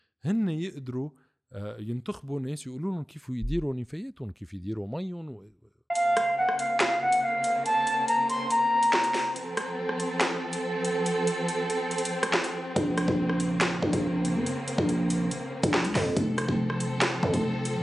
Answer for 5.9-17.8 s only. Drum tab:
HH |x-----x-----------x-----x--------x--------x-----|x-----x-----x-----x-----x--------x-----x--o-----|x-----x-----------x-----x--------x--------x-----|x-----x-----x-----x-----x-x-x----x-----x--------|
CP |------------------------x-----------------------|------------------------------------x-----------|------------------------x-----------------------|------------------------------------x-----------|
SD |------r--------r--------o-----------------------|------------------------------------o-----o-----|------r--------r--------o-----------------------|---------------------------------r--o-----------|
BD |------------------------------------------------|------------------------------------------------|------------------------------------------------|------------------------------------------------|

HH |x-----x-----------x-----x--------x--------x-----|x-----x-----x-----x-----x--------x-----x--o-----|x-----x-----------x-----x--------x--------x-----|
CP |------------------------x-----------------------|------------------------------------x-----------|------------------------x-----------------------|
SD |------r--------r--------o-----------------------|------------------------------------o-----o-----|------r--------r--------o-----------------------|
BD |o--------o--------------------o--o--------------|---------o-----------------------o--------o-----|o--------o--------------------o--o--------------|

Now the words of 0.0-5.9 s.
هن يقدروا آه، ينتخبوا ناس يقولوا لهم كيف يديروا نفاياتهم كيف يديروا ميهم و...